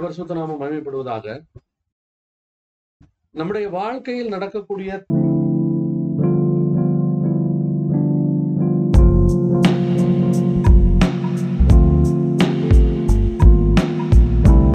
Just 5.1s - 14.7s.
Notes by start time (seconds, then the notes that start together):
Already playing: D3 F3 A3 C4 E4
5.12 D3 F3 A3 C4
5.17 D4
5.24 E4
6.18 D3 F3 G3
6.22 B3 F4
6.73 D3 F3 G3
6.77 B3 F4
7.20 D3 F3 G3
7.24 B3 E4
7.89 D3 F3 G3
7.93 B3 D4
8.56 D3 F3 G3
8.60 B3 F4
8.93 F#1 C#3 F3 F#3, kick, shaker
8.97 A#3 F4
9.29 shaker
9.49 C#3 F3 F#3
9.53 A#3 F4
9.63 snare, shaker
9.95 C#3 F3 F#3 A#3, shaker
10.00 F4
10.18 C#3 F3 F#3
10.22 A#3 F4
10.33 shaker
10.56 muted fingered electric bass stroke
10.64 F1, kick, high woodblock, shaker
11.01 snare, shaker
11.24 high woodblock
11.37 shaker
11.59 C2
11.67 D2 D3 F3 A3 C4, kick, shaker
11.72 F4
12.05 shaker
12.38 B3 G4, snare, shaker
12.63 C4 A4
12.71 kick, shaker
12.96 A3 F4
13.09 G1, shaker
13.39 G#1 D#3 G3 A#3, kick, high woodblock, shaker
13.43 B3 F4
13.77 snare, shaker
13.99 high woodblock
14.12 A#1, kick, shaker
14.43 C2 D3 G3 A3 C4, kick, shaker
14.49 E4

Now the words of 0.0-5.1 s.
பரிசுத்த நாம மகிமைப்படுவதாக. நம்முடைய வாழ்க்கையில் நடக்கக்கூடிய